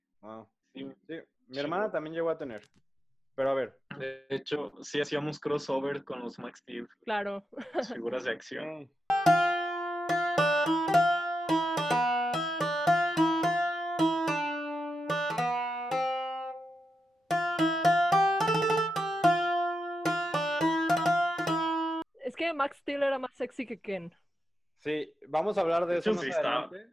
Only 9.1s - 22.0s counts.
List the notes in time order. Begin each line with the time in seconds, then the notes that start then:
Already playing: G4
9.26 F4
10.09 F4
10.38 D4
10.66 E4
10.88 G4
10.94 F4
11.49 E4
11.77 D4
11.90 B3
12.34 E4
12.61 D4
12.87 F4
13.17 E4
13.43 F4
13.99 E4
14.28 D4
15.10 D4
15.30 A3
15.38 B3
15.91 C4
17.31 F4
17.59 E4
17.85 F4
18.12 G4
18.40 A4
18.48 A4
18.54 A4
18.62 A4
18.70 A4
18.77 A4
18.96 G4
19.24 F4
20.06 F4
20.34 D4
20.61 E4
20.90 F4
20.97 E4
21.06 F4
21.38 F4
21.47 E4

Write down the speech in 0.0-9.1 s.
Ah, Sí. sí. Mi hermana también llegó a tener. Pero a ver. De hecho, sí hacíamos crossover con los Max Steel, Claro. las figuras de acción.